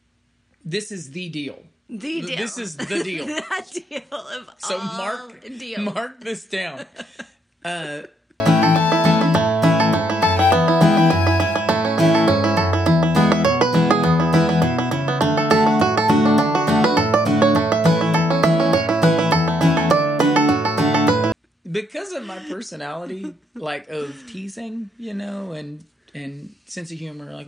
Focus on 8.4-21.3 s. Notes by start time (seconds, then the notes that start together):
Already playing: A2 A3 C#4
8.45 E3 A3 C#4 E4 G5
8.62 C#4 E4 A4
8.75 E2 A3 A5
8.92 E4
9.04 E3 A3 C#4 E4 A4
9.21 C#4 E4
9.34 A2 A3
9.62 E3 A3 C#4 E4
9.80 A4
9.93 G#2 A3
10.10 E4
10.21 F#2 A4 A5
10.38 E4 G5
10.51 E2 B3 E5
10.68 E4
10.81 E3 G#3 B3 E4 G5
10.97 B3 E4
11.10 F#2 E4 G#5
11.27 E4
11.40 G#2 E4
11.55 E4
11.69 A2 A3
11.85 C#4
11.98 E3 A3 C#4 E4
12.15 A4
12.28 G#2 C#4
12.44 E4
12.57 F#2 A4
12.73 E4
12.86 E2 E4
13.03 E4
13.15 E3 G#3 B3 E4
13.32 E5
13.45 B2 C#5
13.61 B4
13.73 E3 G#3 B3 E4
13.91 G#4
14.03 E2 B3
14.20 E4
14.33 E3 G#3 B3 E4
14.49 E4
14.62 B2 E4
14.78 E4
14.91 C#3 E4
15.08 B3
15.21 D3 A3
15.37 A4
15.50 D3 A3 D4 F#4 A4
15.66 F#4
15.79 A2 F#4
15.97 A4
16.08 D3 A3 D4 F#4
16.25 D4
16.38 D3 D4
16.55 F#4
16.67 D3 A3 D4 F#4
16.84 D4 F#4 B4
16.97 A2 A4
17.14 D5
17.25 D3 A3 D4 F#4
17.42 C#5
17.55 A2 A3
17.72 E5
17.84 E3 A3 C#4 E4 B4
18.01 E4
18.14 E2 A4
18.30 C#4
18.43 E3 A3 C#4 E4 E5
18.60 C#4
18.73 A2 C#5
18.89 E4
19.02 E3 A3 C#4 E4 B4
19.18 E4
19.31 E2 A4
19.48 A3
19.61 E3 A3 C#4 E4
19.77 A4
19.90 D3 D5
20.19 D3 A3 D4 F#4 B4
20.36 A4
20.49 A2 F#4
20.65 A4
20.77 D3 A3 D4 F#4
20.94 A4
21.07 A2 B4
21.24 E4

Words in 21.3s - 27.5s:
because of my personality, like of teasing, you know, and and sense of humor, like